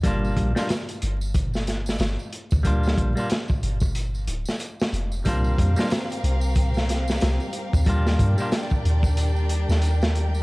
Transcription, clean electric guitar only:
X:1
M:4/4
L:1/16
Q:"Swing 16ths" 1/4=92
K:Gm
V:1 name="Clean electric guitar"
[G,B,DF]3 [G,B,DF] z12 | [G,B,DF]3 [G,B,DF] z12 | [G,B,DF]3 [G,B,DF] z12 | [G,B,DF]3 [G,B,DF] z12 |]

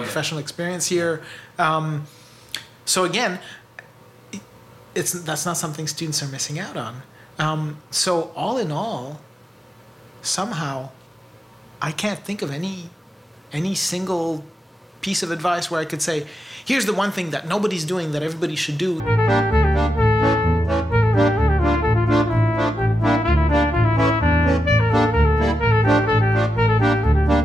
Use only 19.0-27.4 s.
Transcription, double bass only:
X:1
M:2/4
L:1/8
Q:1/4=128
K:none
V:1 name="Double bass" clef=bass
A,,, z D,, z | A,,, z E,, z | A,,, z D,, z | A,,, z A,,, z |
A,,, z D,, z | A,,, z E,, z | A,,, z D,, z | A,,, z A,,, z |
A,,, z D,, z |]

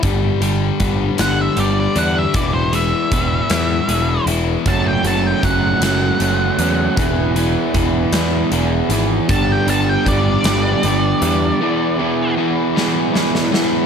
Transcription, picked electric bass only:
X:1
M:6/8
L:1/8
Q:3/8=52
K:Edor
V:1 name="Picked electric bass" clef=bass
G,,, G,,, G,,, G,,, G,,, E,, | E,,,2 E,,, E,, E,,, E,,, | F,,, F,,, F,,, F,,, F,,, E,, | E,,,2 E,,, E,, E,,, ^G,,, |
G,,, G,,, G,,, G,,, G,,, E,, | z6 |]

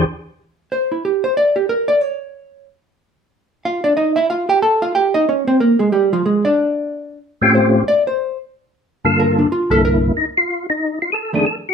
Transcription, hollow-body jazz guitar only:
X:1
M:4/4
L:1/16
Q:"Swing" 1/4=184
K:Fmix
V:1 name="Hollow-body jazz guitar"
z8 c2 =E2 G2 c2 | d2 G2 B2 d2 _d8 | z12 [Ff]2 [Dd]2 | [Ee]2 [=E=e]2 [Ff]2 [Gg]2 [Aa]2 [Ff]2 [Gg]2 [_E_e]2 |
[_D_d]2 [Cc]2 [B,B]2 [_A,_A]2 [G,G]2 [F,F]2 [A,A]2 [=D=d]2- | [Dd]8 z4 ^B4 | d2 c4 z8 z2 | B2 D2 F2 A2 B6- B z |
z8 z2 [F,,E,A,D]2 z4 |]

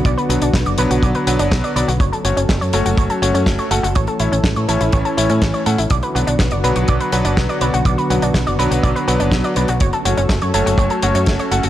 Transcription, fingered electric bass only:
X:1
M:4/4
L:1/16
Q:1/4=123
K:Bm
V:1 name="Fingered electric bass" clef=bass
B,,, z B,,, B,,, B,,, F,,, B,,, B,,, B,,, z B,,, F,,, B,,, z B,,, B,,, | F,,, z F,,, F,,, F,,, F,, F,,, F,,, F,,, z F,,, F,, F,,, z F,,, F,,, | A,,, z A,,, A,,, A,,, A,, A,,, A,,, A,,, z A,,, A,, A,,, z A,, A,,, | B,,, z B,,, B,,, B,,, F,,, B,,, B,,, B,,, z B,,, F,,, B,,, z B,,, B,,, |
B,,, z B,,, B,,, B,,, F,,, B,,, B,,, B,,, z B,,, F,,, B,,, z B,,, B,,, | F,,, z F,,, F,,, F,,, F,, F,,, F,,, F,,, z F,,, F,, F,,, z F,,, F,,, |]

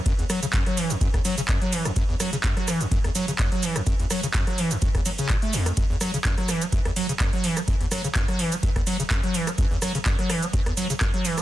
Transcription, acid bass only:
X:1
M:4/4
L:1/16
Q:"Swing 16ths" 1/4=126
K:F#m
V:1 name="Acid bass" clef=bass
F,, E,, F, C, F,, F, E, E,, F,, E,, F, C, F,, F, E, E,, | F,, E,, F, C, F,, F, E, E,, F,, E,, F, C, F,, F, E, E,, | F,, E,, F, C, F,, F, E, E,, F,, E,, F, C, A,, A, E,, F,, | F,, E,, F, C, F,, F, E, F, F,, E,, F, C, F,, F, E, F, |
F,, E,, F, C, F,, F, E, F, F,, E,, F, C, F,, F, E, F, | F,, E,, F, C, F,, F, E, F, F,, E,, F, C, F,, F, E, F, |]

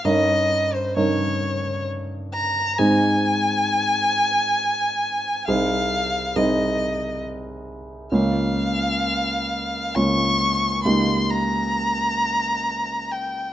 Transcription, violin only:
X:1
M:3/4
L:1/16
Q:1/4=67
K:Ab
V:1 name="Violin"
e3 c d4 z2 b2 | a12 | f4 e4 z4 | f8 d'4 |
c'2 b8 g2 |]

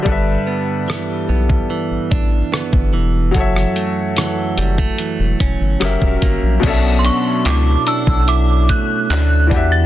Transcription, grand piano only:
X:1
M:4/4
L:1/8
Q:1/4=73
K:Bm
V:1 name="Grand piano"
[G,DABe]8 | [F,FAce]6 [F,CG^Ae]2 | [B,,F,CDAe]6- [B,,F,CDAe] [E,DFGe] |]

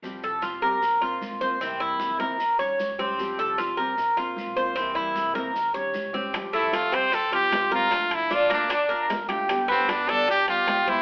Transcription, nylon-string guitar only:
X:1
M:4/4
L:1/8
Q:1/4=152
K:F
V:1 name="Nylon-string guitar"
[F,G,CG]3 [G,CG] z [B,CF]2 [B,CF] | [C,E,B,CE]3 [E,B,CE] z [G,_DG]2 [G,DG] | [F,G,CG]3 [G,CG] z [B,CF]2 [B,CF] | [C,E,B,CE]3 [E,B,CE] z [G,_DG]2 [G,DG] |
[F,G,CG]3 [G,CG] z [G,CG]2 [G,CG] | [F,A,DF]3 [A,DF] z [DF]2 [A,DF] | [D,G,=B,G]3 [G,B,G] z [G,B,G]2 [G,B,G] |]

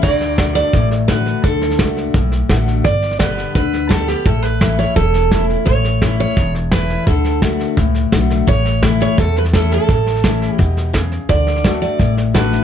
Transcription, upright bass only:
X:1
M:4/4
L:1/8
Q:1/4=171
K:D
V:1 name="Upright bass" clef=bass
D,,4 A,,,4 | D,,2 C,,2 B,,,2 A,,,2 | G,,,4 D,,4 | A,,,4 E,,,4 |
A,,,4 E,,,4 | D,,4 C,,2 B,,,2 | A,,,4 E,,4 | A,,,4 E,,4 |
D,,4 A,,,4 |]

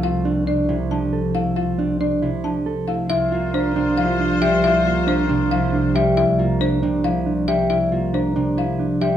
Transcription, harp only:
X:1
M:7/8
L:1/8
Q:1/4=137
K:Cmix
V:1 name="Harp" clef=bass
[C,F,A,C] C2 C, F,2 A,- | A, C2 C, F,2 A, | z B,2 C, F,2 G,- | G, B,2 C, F,2 G,- |
G, B,2 C, F,2 G,- | G, B,2 C, F,2 G, |]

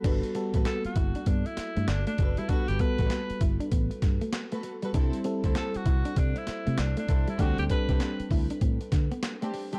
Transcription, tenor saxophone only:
X:1
M:4/4
L:1/16
Q:"Swing 16ths" 1/4=98
K:G
V:1 name="Tenor saxophone"
z4 A F3 D E3 D D2 E | F G B4 z8 z2 | z4 A F3 D E3 D D2 E | F G B4 z8 z2 |]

